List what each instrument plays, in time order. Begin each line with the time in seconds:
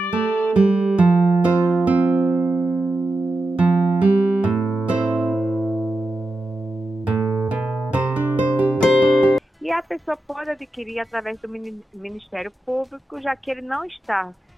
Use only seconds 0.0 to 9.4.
Already playing: nylon-string guitar G3 G4, pedal steel guitar D5
0.13 nylon-string guitar A3
0.56 nylon-string guitar G3
0.98 nylon-string guitar F3
1.44 nylon-string guitar C4 F4 C5
1.87 nylon-string guitar C4
3.59 nylon-string guitar F3
4.02 nylon-string guitar G3
4.44 nylon-string guitar A2
4.88 nylon-string guitar C4 E4 C5
7.07 nylon-string guitar A2
7.51 nylon-string guitar B2
7.93 nylon-string guitar C3 C5
8.16 nylon-string guitar D4
8.39 nylon-string guitar C5
8.59 nylon-string guitar G4
8.81 nylon-string guitar C3, steel-string acoustic guitar C5
9.02 nylon-string guitar D4
9.23 nylon-string guitar G4